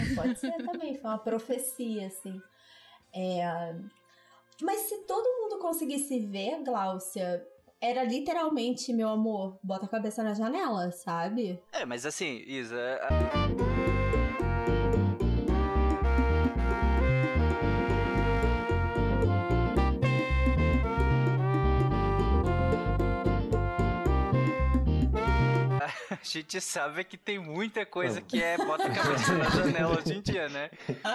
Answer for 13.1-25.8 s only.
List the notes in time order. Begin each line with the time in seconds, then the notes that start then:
Already playing: D#2 D#3 A#3 D#4 D#5
13.10 D#4 G4
13.20 F4, muted fingered electric bass stroke
13.30 D3 D4 D5
13.34 G1 F3 A#3 D4 A4
13.47 G3 C4 F4 A#4
13.57 G1 C3 F3 A#3 C4 G4 C5
13.62 A4, muted clean electric guitar stroke
13.76 G3 C4 F4 A#4
13.87 G1 F4
14.13 A#1 A#3 D4 A4, muted clean electric guitar stroke
14.29 muted fingered electric bass stroke
14.38 A#2 A#3 F4 A#4
14.42 F1
14.57 F4 A#4
14.67 G1 F3 A#3 D4 F4 A4 A#4
14.83 G3 C4 F4 A#4
14.93 G2 F3 A#3 D4 A4
15.20 A#1 F3 A#3 D4 G4 A4
15.35 G3 A#3 C4 D4 F4 A4 A#4, muted fingered electric bass stroke
15.48 C2 G2 G3 A#3 D#4 F4 G4
15.75 C2 A#3 D#4 G4
15.90 D#4
16.01 C2 A#2 A#3 A#4
16.18 C4
16.29 D#2 A#3 D#4 G4
16.44 C4, muted fingered electric bass stroke
16.55 A#1 A#2 G3 A#3 C4 F4 A#4
16.71 G4
16.82 C2 A#3 G4
16.97 C3 C4 F4 C5
17.08 C3
17.23 D#4
17.35 D#2 A#2 A#3 D#4 G4
17.40 A#4
17.49 D#4 F4 G4, muted fingered electric bass stroke
17.61 G1 F3 A#3 D4 A4
17.78 G3 C4 F4 A#4
17.88 G1 F3 A#3 D4 G4 A4
18.05 G3 C4 F4 A#4
18.15 G1 F4
18.42 A#1 F3 A#3 D4 A4
18.59 muted fingered electric bass stroke
18.69 F1 F4
18.84 F4 A#4
18.95 G1 F3 A#3 D4 F4 A4 A#4
19.10 G3 C4 F4 C5
19.22 G2 F3 D4 F4 A4
19.49 A#1 F3 D4 G4 A4, muted clean electric guitar stroke
19.64 G3 A#3 C4 D4 F4 A4 A#4, muted fingered electric bass stroke
19.76 C2 G3 A#3 C4 D#4 F4 G4 A#4
20.02 C3 A#3 C4 D#4 G4 C5
20.19 D#4
20.30 C2
20.46 C4
20.55 D#2 G3 A#3 C4 D#4 F4 G4 A4 C5
20.70 C2 C4
20.82 G3 A#3 C4 F4 A#4
20.97 C2 G4
21.10 C3 A#3 D#4 G4
21.26 D#4 F4 G4
21.37 G3 G4
21.54 D#4
21.62 C2 A#3 D#4 G4
21.77 C3 D#4 F4 G4
21.89 G1 F3 G3 A#3 D4 G4 A4
22.18 F3 A#3 D4 G4 A4
22.31 D2 G3 C4 F4 A#4
22.43 F1 F3 F4
22.59 G3 C4 F4 C5
22.71 F3 A#3 D4 A4
22.85 G1 F4 A#4
22.98 F3 G3 C4 F4 A#4
23.24 G1 F3 A#3 D4 F4 A4
23.40 A#3 D4 A4
23.50 G1 F3 F4 A4
23.78 G1 F3 A#3 D4 G4 A4
24.05 C2 G3 C4 D#4 F4 G4 A#4, muted clean electric guitar stroke
24.32 C3 A#3 C4 D#4 G4 C5
24.47 D#4
24.59 C2
24.74 C4
24.86 D#2 G3 A#3 C4 D#4 F4 G4 A#4
25.00 C2 C4
25.13 G3 A#3 C4 F4 A#4
25.26 C2 G4
25.39 C3 A#3 D#4 G4
25.54 D#4 F4 G4
25.70 G3 G4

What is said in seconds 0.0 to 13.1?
Pode ser também, foi uma profecia, assim. É, Mas se todo mundo conseguisse ver, Gláucia, era literalmente, meu amor, bota a cabeça na janela, sabe? É, mas assim, Isa,